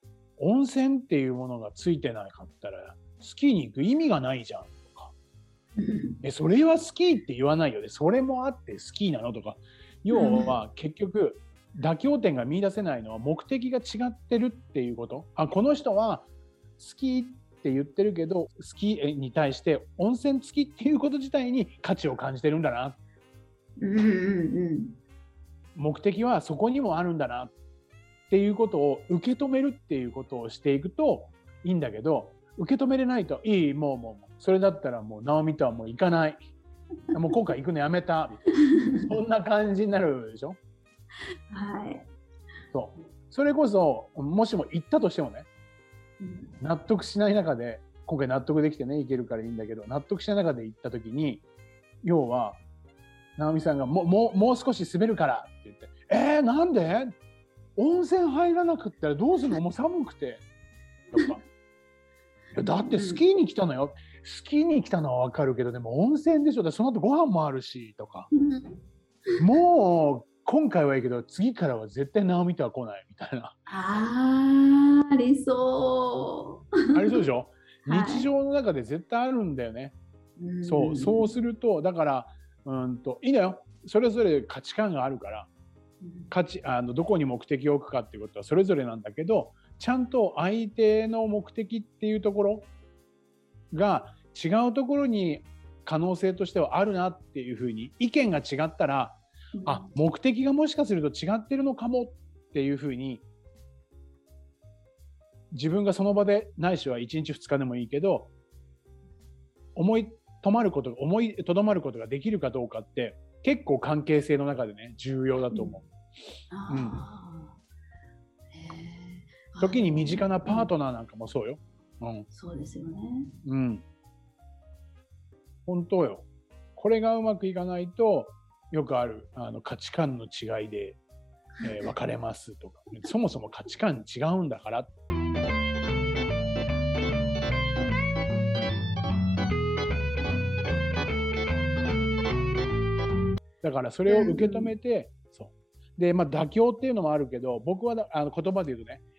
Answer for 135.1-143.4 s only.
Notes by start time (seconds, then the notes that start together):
Already playing: D3 B3 F#4
135.10 E2
135.14 E4
135.34 D3 B3 F#4 A4 D5
135.43 D2 C4 E4 F#4 A4
135.49 D3 A3 C5
135.74 F#4 A4
135.82 C4 E4 F#4 A4
135.88 C2 D3 B3 A4
136.15 D3 B3 C4 E4 F#4 A4
136.28 A1 D3 A3 D5
136.55 C4 E4 F#4 A4
136.68 D2 D3 B3 D5
136.94 D3 B3 F#4 A4
137.02 C4 E4 F#4 A4
137.08 C2 D3 A3
137.13 D5
137.35 F#4 A4
137.42 C4 E4 F#4 A4
137.48 B1 D3 B3
137.52 C5
137.76 D3 B3 C4 E4 F#4 B4
137.88 A1 A2 E3
137.92 C#5
138.16 C#4 E4 G4 B4
138.28 A2 F#3
138.55 A2 F#3 G4 B4 G5
138.62 C#4 E4 G4 B4
138.68 G2 A2 E3 A5
138.96 G4 C#5 G5
139.04 C#4 E4 G4 C#5
139.09 F#2 A2 F#3 E5
139.37 A2 F#3 C#4 E4 G4 B4 F#5
139.49 E2 B2 G#4
139.77 D4 F#4 G#4 B4
139.89 D2 E2 C#3 B4
140.17 E2 C#3 G#4 B4
140.24 D4 F#4 G#4 B4
140.28 E2 F#2 B2
140.58 G#4 B4
140.64 D4 F#4 G#4 C5 C#5
140.70 E2 C#3
140.94 E2 C#3 D4 F#4 G#4 B4
141.08 D2 D3 A3 A4
141.34 E4 F#4 A4 C5
141.47 E2 D3 B3 C5
141.76 D3 B3 A4 C5
141.85 E4 F#4 A4 C5
141.90 C2 D3 A3
142.18 A4 C5
142.25 E4 F#4 A4 C5
142.29 B1 D3 B3 F#4
142.55 D3 B3 E4 F#4 G4 A4 C5
142.69 A1 A2 E3
142.98 E4 G4 B4 C#5
143.09 F#1 A2 F#3